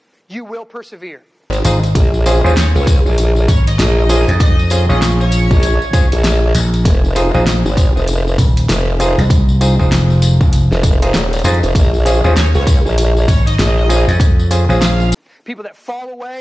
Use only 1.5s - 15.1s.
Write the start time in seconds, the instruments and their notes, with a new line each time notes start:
Already playing: wobble bass G#1
1.53 closed hi-hat, tambourine
1.65 slap bass G#1, clav D#4 F4 G#4 C5, cross-stick, closed hi-hat, tambourine
1.83 closed hi-hat, tambourine
1.95 wobble bass A#1, kick, closed hi-hat, tambourine
2.14 tambourine
2.26 clav C#4 F4 G#4 C5, closed hi-hat, tambourine
2.44 slap bass D#2, clav C#4 F4 G#4 C5, tambourine
2.56 analog synth lead C#5, snare, closed hi-hat, tambourine
2.75 wobble bass C#2, analog synth lead C#5, tambourine
2.87 kick, closed hi-hat, tambourine
3.06 wobble bass A#1, tambourine
3.18 closed hi-hat, tambourine
3.36 tambourine
3.48 slap bass G#1, analog synth lead C#5, kick, closed hi-hat, tambourine
3.67 analog synth lead D#5, closed hi-hat, tambourine
3.79 wobble bass A#1, analog synth lead D#5, snare, closed hi-hat, tambourine
3.98 analog synth lead D#5
4.09 clav C#4 F4 G#4 C5, cross-stick, closed hi-hat, tambourine
4.28 slap bass F2, closed hi-hat, tambourine
4.40 analog synth lead D#5, kick, closed hi-hat, tambourine
4.59 tambourine
4.70 clav C#4 F4 G#4 C5, analog synth lead D#5, cross-stick, closed hi-hat, tambourine
4.89 slap bass A#1, clav C#4 F4 G#4 C#5, analog synth lead D#5, tambourine
5.02 snare, closed hi-hat, tambourine
5.20 analog synth lead C#5, tambourine
5.32 closed hi-hat, tambourine
5.51 wobble bass A#1, kick, tambourine
5.63 closed hi-hat, tambourine
5.82 tambourine
5.93 clav C#4 F4 G#4 C5, kick, closed hi-hat, tambourine
6.12 wobble bass A#1, closed hi-hat, tambourine
6.24 snare, closed hi-hat, tambourine
6.55 slap bass A#1, cross-stick, closed hi-hat, tambourine
6.59 cross-stick
6.64 cross-stick
6.69 cross-stick
6.74 cross-stick, closed hi-hat, tambourine
6.77 cross-stick
6.80 cross-stick
6.82 wobble bass F1, kick, cross-stick, closed hi-hat, tambourine
7.05 tambourine
7.16 clav D#4 F4 G#4 C5, closed hi-hat, tambourine
7.34 slap bass A#1, clav D#4 F4 G#4 C5, tambourine
7.47 snare, closed hi-hat, tambourine
7.65 wobble bass G#1, tambourine
7.77 kick, closed hi-hat, tambourine
7.96 wobble bass F1, tambourine
8.08 closed hi-hat, tambourine
8.28 tambourine
8.38 slap bass D#1, kick, closed hi-hat, tambourine
8.57 closed hi-hat, tambourine
8.69 wobble bass F1, snare, closed hi-hat, tambourine
9.00 clav D#4 F4 G#4 C5, cross-stick, closed hi-hat, tambourine
9.18 slap bass C2, closed hi-hat, tambourine
9.30 kick, closed hi-hat, tambourine
9.49 tambourine
9.61 clav D#4 F4 G#4 C5, cross-stick, closed hi-hat, tambourine
9.79 slap bass F1, clav D#4 F4 G#4 C5, kick, tambourine
9.92 snare, closed hi-hat, tambourine
10.10 tambourine
10.22 closed hi-hat, tambourine
10.41 slap bass F1, kick, tambourine
10.53 closed hi-hat, tambourine
10.72 wobble bass F1, snare, tambourine
10.83 kick, closed hi-hat, tambourine
11.02 clav D#4 F4 G#4 C5, closed hi-hat, tambourine
11.14 wobble bass D#1, snare, closed hi-hat, tambourine
11.33 closed hi-hat, tambourine
11.39 closed hi-hat
11.44 slap bass F2, clav D#4 F4 G#4 C5, cross-stick, closed hi-hat, tambourine
11.54 closed hi-hat
11.63 wobble bass F1, closed hi-hat, tambourine
11.75 wobble bass A#1, kick, closed hi-hat, tambourine
11.94 tambourine
12.05 clav C#4 F4 G#4 C5, closed hi-hat, tambourine
12.24 slap bass D#2, clav C#4 F4 G#4 C5, tambourine
12.36 analog synth lead C#5, snare, closed hi-hat, tambourine
12.55 wobble bass C#2, analog synth lead C#5, tambourine
12.67 kick, closed hi-hat, tambourine
12.85 wobble bass A#1, tambourine
12.98 closed hi-hat, tambourine
13.17 tambourine
13.28 slap bass G#1, analog synth lead C#5, kick, closed hi-hat, tambourine
13.46 analog synth lead D#5, closed hi-hat, tambourine
13.58 wobble bass A#1, analog synth lead D#5, snare, closed hi-hat, tambourine
13.77 analog synth lead D#5
13.89 clav C#4 F4 G#4 C5, cross-stick, closed hi-hat, tambourine
14.08 slap bass F2, closed hi-hat, tambourine
14.20 kick, closed hi-hat, tambourine
14.39 tambourine
14.51 clav C#4 F4 G#4 C5, cross-stick, closed hi-hat, tambourine
14.69 slap bass A#1, clav C#4 F4 G#4 C5, tambourine
14.81 analog synth lead F5, snare, closed hi-hat, tambourine
15.00 tambourine